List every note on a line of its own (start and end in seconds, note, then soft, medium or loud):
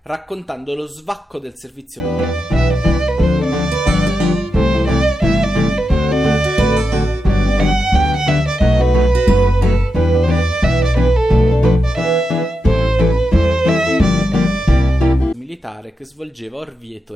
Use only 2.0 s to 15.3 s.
2.00 2.38 E2 medium
2.00 2.24 B4 medium
2.05 2.18 B3 soft
2.05 2.18 D4 medium
2.05 2.18 G4 medium
2.18 2.29 E3 medium
2.18 2.29 G3 medium
2.18 2.29 B3 medium
2.18 2.29 D4 medium
2.18 2.29 E4 medium
2.18 2.29 G4 medium
2.18 2.29 B4 medium
2.23 2.54 D5 medium
2.50 2.80 B1 medium
2.50 2.71 E3 medium
2.50 2.72 G3 medium
2.50 2.71 B3 medium
2.50 2.72 D4 medium
2.50 2.72 E4 medium
2.50 2.72 G4 medium
2.50 2.72 B4 medium
2.56 2.73 E5 medium
2.73 3.10 D5 medium
2.84 3.14 C2 medium
2.84 2.96 E3 medium
2.84 2.96 G3 medium
2.84 2.96 B3 medium
2.84 2.96 D4 medium
2.84 2.96 E4 medium
2.84 2.96 G4 medium
2.84 2.96 B4 medium
3.08 3.25 B4 medium
3.19 3.73 D2 medium
3.19 3.39 D3 medium
3.19 3.39 F3 medium
3.19 3.39 C4 medium
3.19 3.39 D4 medium
3.19 3.38 A4 medium
3.23 3.42 C5 medium
3.39 3.51 C4 soft
3.39 3.52 D4 soft
3.39 3.52 A4 medium
3.44 4.39 D5 medium
3.52 3.63 D3 medium
3.52 3.64 F3 medium
3.52 3.64 C4 medium
3.52 3.64 D4 medium
3.52 3.64 A4 medium
3.72 3.87 B4 medium
3.86 4.41 G1 medium
3.86 4.07 D3 medium
3.86 4.07 F3 medium
3.86 4.07 B3 medium
3.86 4.07 D4 medium
3.86 4.07 G4 medium
3.86 4.08 A4 medium
4.07 4.20 G4 medium
4.20 4.31 D3 medium
4.20 4.31 F3 medium
4.20 4.31 B3 medium
4.20 4.31 D4 medium
4.20 4.47 F4 medium
4.20 4.31 G4 medium
4.54 5.08 C2 medium
4.54 4.74 C3 medium
4.54 4.74 E3 medium
4.54 4.75 G3 medium
4.54 4.73 A3 medium
4.54 4.75 C4 medium
4.54 4.74 E4 medium
4.54 4.73 G4 medium
4.54 4.75 A4 medium
4.54 4.86 C5 medium
4.74 4.88 A3 soft
4.74 4.88 E4 soft
4.74 4.88 G4 medium
4.88 4.99 C3 medium
4.88 4.99 E3 medium
4.88 4.99 G3 medium
4.88 5.00 A3 medium
4.88 4.99 C4 medium
4.88 4.99 E4 medium
4.88 5.00 G4 medium
4.88 4.99 A4 medium
4.88 5.20 D5 medium
5.22 5.76 G1 medium
5.22 5.42 C3 medium
5.22 5.43 E3 medium
5.22 5.43 G3 medium
5.22 5.43 A3 soft
5.22 5.43 C4 medium
5.22 5.43 E4 medium
5.22 5.43 G4 medium
5.22 5.43 A4 medium
5.22 5.45 E5 medium
5.44 5.79 D5 medium
5.55 5.67 C3 medium
5.55 5.67 E3 medium
5.55 5.66 G3 medium
5.55 5.67 A3 medium
5.55 5.66 C4 medium
5.55 5.67 E4 medium
5.55 5.67 G4 medium
5.55 5.67 A4 medium
5.78 5.91 B4 medium
5.90 6.44 D2 medium
5.90 6.10 D3 medium
5.90 6.09 A3 medium
5.90 6.09 C4 medium
5.90 6.10 F#4 medium
5.90 6.09 A4 medium
5.90 6.14 C5 medium
6.10 6.23 C4 soft
6.10 6.23 F#4 soft
6.10 6.23 A4 medium
6.10 7.12 D5 medium
6.24 6.34 D3 medium
6.24 6.34 A3 medium
6.24 6.35 C4 medium
6.24 6.35 F#4 medium
6.24 6.35 A4 medium
6.44 6.58 F#4 medium
6.58 7.12 A1 medium
6.58 6.78 D3 medium
6.58 6.79 A3 medium
6.58 6.79 C4 medium
6.58 6.79 F#4 medium
6.58 6.79 A4 medium
6.58 6.76 B4 medium
6.76 6.92 A4 medium
6.92 7.03 D3 medium
6.92 7.03 A3 medium
6.92 7.03 C4 medium
6.92 7.18 F#4 medium
6.92 7.03 F#4 medium
6.92 7.03 A4 medium
7.25 7.79 G1 medium
7.25 7.45 D3 medium
7.25 7.45 F#3 medium
7.25 7.45 B3 medium
7.25 7.45 D4 medium
7.25 7.45 G4 medium
7.25 7.62 D5 medium
7.46 7.59 B3 soft
7.46 7.59 D4 soft
7.46 7.59 G4 medium
7.60 7.70 D3 medium
7.60 7.70 F#3 medium
7.60 7.70 B3 medium
7.60 7.70 D4 medium
7.60 7.70 G4 medium
7.60 7.96 F#5 medium
7.92 8.46 D2 medium
7.92 8.13 D3 soft
7.92 8.13 F#3 medium
7.92 8.13 B3 medium
7.92 8.13 D4 medium
7.92 8.14 G4 medium
7.92 8.14 G5 medium
8.17 8.30 F#5 medium
8.27 8.38 D3 medium
8.27 8.38 F#3 medium
8.27 8.38 B3 medium
8.27 8.38 D4 medium
8.27 8.38 G4 medium
8.27 8.47 E5 medium
8.48 8.60 D5 medium
8.60 9.14 B1 medium
8.60 8.80 B2 medium
8.60 8.80 F#3 medium
8.60 8.80 A3 medium
8.60 8.80 D#4 medium
8.60 8.78 F#4 medium
8.60 8.81 B4 medium
8.60 8.83 D#5 medium
8.80 8.93 A3 soft
8.80 8.93 D#4 medium
8.80 8.93 F#4 medium
8.80 9.82 B4 medium
8.94 9.05 B2 medium
8.94 9.05 F#3 medium
8.94 9.05 A3 medium
8.94 9.05 D#4 medium
8.94 9.05 F#4 medium
8.94 9.05 B4 medium
9.15 9.28 F#4 medium
9.27 9.81 F#1 medium
9.27 9.48 B2 medium
9.27 9.48 F#3 medium
9.27 9.48 A3 medium
9.27 9.48 D#4 medium
9.27 9.48 F#4 medium
9.27 9.62 B4 medium
9.27 9.48 B4 medium
9.61 9.72 B2 medium
9.61 9.73 F#3 medium
9.61 9.73 A3 medium
9.61 9.72 D#4 medium
9.61 9.73 F#4 medium
9.61 9.87 A4 medium
9.61 9.73 B4 medium
9.94 10.49 E2 medium
9.94 10.14 E3 medium
9.94 10.16 G3 medium
9.94 10.14 B3 medium
9.94 10.13 D4 medium
9.94 10.16 E4 medium
9.94 10.13 G4 medium
9.94 10.25 B4 medium
9.94 10.16 B4 medium
10.14 10.27 B3 soft
10.14 10.26 D4 medium
10.14 10.27 G4 medium
10.23 10.39 E3 medium
10.23 10.32 C5 medium
10.28 10.39 G3 medium
10.28 10.39 B3 medium
10.28 10.39 D4 medium
10.28 10.40 E4 medium
10.28 10.39 G4 medium
10.28 10.40 B4 medium
10.28 10.65 D5 medium
10.62 11.16 B1 medium
10.62 10.83 E3 medium
10.62 10.83 G3 medium
10.62 10.83 B3 medium
10.62 10.83 D4 medium
10.62 10.83 E4 medium
10.62 10.83 G4 medium
10.62 10.83 B4 medium
10.62 10.83 E5 medium
10.84 10.96 D5 medium
10.96 11.07 E3 medium
10.96 11.07 G3 medium
10.96 11.07 B3 medium
10.96 11.07 D4 medium
10.96 11.07 E4 medium
10.96 11.07 G4 medium
10.96 11.18 B4 medium
10.96 11.08 B4 medium
11.16 11.50 A4 medium
11.30 11.84 B1 medium
11.30 11.50 B2 medium
11.30 11.50 F3 medium
11.30 11.50 A3 medium
11.30 11.50 D4 medium
11.30 11.49 A4 medium
11.30 11.50 B4 medium
11.50 11.62 A3 soft
11.50 11.62 D4 medium
11.50 11.62 A4 medium
11.62 11.74 B2 medium
11.62 11.74 F3 medium
11.62 11.74 A3 medium
11.62 11.74 D4 medium
11.62 11.74 A4 medium
11.62 11.74 B4 medium
11.84 11.97 D5 medium
11.97 12.17 E3 medium
11.97 12.17 B3 medium
11.97 12.18 D4 medium
11.97 12.18 G#4 medium
11.97 12.18 B4 medium
11.97 12.48 E5 medium
12.30 12.41 E3 medium
12.30 12.41 B3 medium
12.30 12.42 D4 medium
12.30 12.41 G#4 medium
12.30 12.42 B4 medium
12.64 13.19 A1 medium
12.64 12.85 E3 medium
12.64 12.85 G3 medium
12.64 12.85 C4 medium
12.64 12.85 E4 medium
12.64 12.85 A4 medium
12.64 13.02 C5 medium
12.99 13.09 E3 medium
12.99 13.10 G3 medium
12.99 13.10 C4 medium
12.99 13.10 E4 medium
12.99 13.10 A4 medium
12.99 13.33 B4 medium
13.31 13.87 E2 medium
13.31 13.52 E3 medium
13.31 13.52 G3 medium
13.31 13.52 C4 medium
13.31 13.52 E4 medium
13.31 13.52 A4 medium
13.31 13.70 C5 medium
13.65 13.76 E3 medium
13.65 13.76 G3 medium
13.65 13.76 C4 medium
13.65 13.77 E4 medium
13.65 13.77 A4 medium
13.65 14.01 E5 loud
13.86 14.00 C4 soft
13.86 13.99 E4 soft
13.86 13.99 A4 soft
14.00 14.54 G1 medium
14.00 14.20 D3 medium
14.00 14.20 F3 medium
14.00 14.20 A#3 medium
14.00 14.20 D4 medium
14.00 14.20 G4 medium
14.00 14.32 D5 medium
14.33 14.44 D3 medium
14.33 14.44 F3 medium
14.33 14.44 A#3 medium
14.33 14.44 D4 medium
14.33 14.44 G4 medium
14.33 14.97 D5 medium
14.67 15.21 C2 medium
14.67 14.87 C3 medium
14.67 14.87 G3 medium
14.67 14.88 A#3 medium
14.67 14.88 E4 medium
14.67 14.88 G4 medium
15.00 15.11 C3 medium
15.00 15.11 G3 medium
15.00 15.11 A#3 medium
15.00 15.12 E4 medium
15.00 15.12 G4 medium
15.20 15.33 A#3 soft
15.20 15.33 E4 medium
15.20 15.33 G4 medium